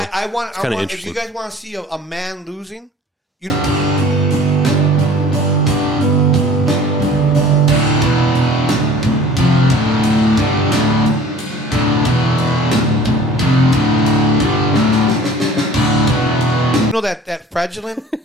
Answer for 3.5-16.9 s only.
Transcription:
Already playing: steel-string acoustic guitar G2, distorted electric guitar G2 D3 G3
3.64 picked electric bass G1, distorted electric guitar G2 D3 G3, steel-string acoustic guitar G2, kick, crash
3.96 picked electric bass G1, distorted electric guitar G2 D3, closed hi-hat
4.00 steel-string acoustic guitar B3
4.30 picked electric bass G1, distorted electric guitar G2 D3, steel-string acoustic guitar G4, closed hi-hat
4.64 picked electric bass G1, distorted electric guitar G2 D3, steel-string acoustic guitar D4, snare, closed hi-hat
4.98 picked electric bass G1, distorted electric guitar G2 D3, steel-string acoustic guitar G3, closed hi-hat
5.32 distorted electric guitar G2 D3, steel-string acoustic guitar D4, closed hi-hat
5.65 picked electric bass G1, distorted electric guitar G2 D3 G3, steel-string acoustic guitar G2, kick, closed hi-hat
5.99 picked electric bass G1, distorted electric guitar G2 D3, steel-string acoustic guitar B3, closed hi-hat
6.33 picked electric bass G1, distorted electric guitar G2 D3, steel-string acoustic guitar G4, kick, closed hi-hat
6.66 picked electric bass G1, distorted electric guitar G2 D3, steel-string acoustic guitar D4, snare, closed hi-hat
6.99 picked electric bass C#2, distorted electric guitar G2 D3, steel-string acoustic guitar G3, closed hi-hat
7.35 distorted electric guitar G2 D3, steel-string acoustic guitar D4, closed hi-hat
7.68 picked electric bass D1, distorted electric guitar D2 A2 D3, string machine F3 A3 D4 A4, kick, crash
8.02 picked electric bass E1, distorted electric guitar E2 B2 E3, string machine E3 B3 E4, kick, ride
8.35 ride
8.69 picked electric bass D1, distorted electric guitar D2 A2, string machine D3 F3 A3 F4, snare, ride
9.03 picked electric bass D1, distorted electric guitar D2 A2, kick, ride
9.36 picked electric bass F1, distorted electric guitar F2 C3 F3, kick, ride
9.70 picked electric bass D1, distorted electric guitar D2 A2 D3, kick, ride
10.03 ride
10.37 picked electric bass G1, distorted electric guitar G2 D3 G3, kick, ride
10.71 picked electric bass D1, distorted electric guitar D2 A2 D3, snare, ride
11.06 ride
11.39 ride
11.71 picked electric bass D1, distorted electric guitar D2 A2 D3, kick, ride
12.05 picked electric bass E1, distorted electric guitar E2 B2 E3, string machine E3 B3 E4, kick, ride
12.38 ride
12.71 picked electric bass D1, distorted electric guitar D2 A2, string machine D3 F3 A3 F4, snare, ride
13.05 picked electric bass D1, distorted electric guitar D2 A2, kick, ride
13.38 picked electric bass F1, distorted electric guitar F2 C3 F3, kick, ride
13.72 picked electric bass D1, distorted electric guitar D2 A2 D3, kick, ride
14.06 ride
14.40 picked electric bass G1, distorted electric guitar G2 D3 G3, kick, ride
14.72 picked electric bass D1, distorted electric guitar D2 A2 D3, snare
14.91 snare
15.08 snare
15.24 snare
15.40 snare
15.57 snare
15.73 picked electric bass D1, distorted electric guitar D2 A2 D3, kick, crash
16.06 picked electric bass E1, distorted electric guitar E2 B2 E3, string machine E3 B3 E4, kick, ride
16.41 ride
16.73 picked electric bass D1, distorted electric guitar D2 A2, string machine D3 F3 A3 F4, snare, ride

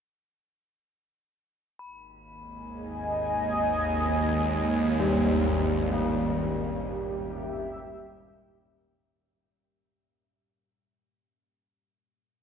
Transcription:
1.79 synth drone G#1 D#2, singing bowl B5
2.31 analog synth pad D#5
2.39 analog synth pad G#5
5.00 church bells G3
5.92 church bells A#3
6.60 analog synth pad G4
7.07 analog synth pad E5

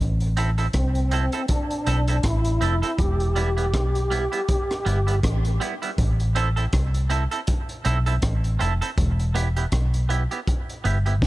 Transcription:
0.00 fingered electric bass A1
0.20 closed hi-hat
0.37 clean electric guitar C4 E4 A4, closed hi-hat
0.58 clean electric guitar C4 E4 A4, closed hi-hat
0.73 fingered electric bass C2, tonewheel organ C4, kick, cross-stick, closed hi-hat
0.95 closed hi-hat
1.11 clean electric guitar C4 E4 A4, closed hi-hat
1.32 clean electric guitar C4 E4 A4, closed hi-hat
1.48 tonewheel organ D4, kick, closed hi-hat
1.71 closed hi-hat
1.87 fingered electric bass B1, clean electric guitar C4 E4 A4, closed hi-hat
2.08 clean electric guitar C4 E4 A4, closed hi-hat
2.23 fingered electric bass A1, tonewheel organ E4, kick, cross-stick, closed hi-hat
2.45 closed hi-hat
2.61 fingered electric bass F1, clean electric guitar C4 E4 A4, closed hi-hat
2.82 clean electric guitar C4 E4 A4, closed hi-hat
2.98 fingered electric bass E1, tonewheel organ G4, kick, closed hi-hat
3.20 closed hi-hat
3.36 clean electric guitar G3 B3 E4, closed hi-hat
3.57 clean electric guitar G3 B3 E4, closed hi-hat
3.74 fingered electric bass B1, kick, cross-stick, closed hi-hat
3.95 closed hi-hat
4.11 clean electric guitar G3 B3 E4, closed hi-hat
4.32 clean electric guitar G3 B3 E4, closed hi-hat
4.48 kick, closed hi-hat
4.71 cross-stick, closed hi-hat
4.85 fingered electric bass G1, clean electric guitar G3 B3 E4, closed hi-hat
5.07 clean electric guitar G3 B3 E4, closed hi-hat
5.23 fingered electric bass A1, kick, cross-stick, closed hi-hat
5.45 closed hi-hat
5.60 clean electric guitar G3 B3 E4, closed hi-hat
5.82 clean electric guitar G3 B3 E4, closed hi-hat
5.98 fingered electric bass A1, kick, closed hi-hat
6.20 closed hi-hat
6.35 clean electric guitar C4 E4 A4, closed hi-hat
6.56 clean electric guitar C4 E4 A4, closed hi-hat
6.73 fingered electric bass C2, kick, cross-stick, closed hi-hat
6.94 closed hi-hat
7.10 clean electric guitar C4 E4 A4, closed hi-hat
7.31 clean electric guitar C4 E4 A4, closed hi-hat
7.47 kick, closed hi-hat
7.69 closed hi-hat
7.85 fingered electric bass B1, clean electric guitar C4 E4 A4, closed hi-hat
8.06 clean electric guitar C4 E4 A4, closed hi-hat
8.22 fingered electric bass A1, kick, cross-stick, closed hi-hat
8.44 closed hi-hat
8.59 fingered electric bass F1, clean electric guitar C4 E4 A4, closed hi-hat
8.81 clean electric guitar C4 E4 A4, closed hi-hat
8.98 fingered electric bass E1, kick, closed hi-hat
9.19 closed hi-hat
9.35 clean electric guitar B3 E4 G4, closed hi-hat
9.56 clean electric guitar B3 E4 G4, closed hi-hat
9.72 fingered electric bass B1, kick, cross-stick, closed hi-hat
9.94 closed hi-hat
10.09 clean electric guitar B3 E4 G4, closed hi-hat
10.31 clean electric guitar B3 E4 G4, closed hi-hat
10.47 kick, closed hi-hat
10.69 closed hi-hat
10.84 fingered electric bass G1, clean electric guitar B3 E4 G4, closed hi-hat
11.06 clean electric guitar B3 E4 G4, closed hi-hat
11.22 fingered electric bass B1, kick, snare

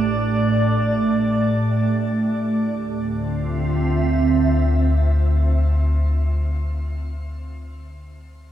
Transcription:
Already playing: synth drone A1, ambient pad A2 A3 G4 D5, synth texture D4 D5
2.70 synth drone D2, ambient pad D3
2.83 ambient pad C4
2.99 ambient pad F4
3.11 ambient pad E5

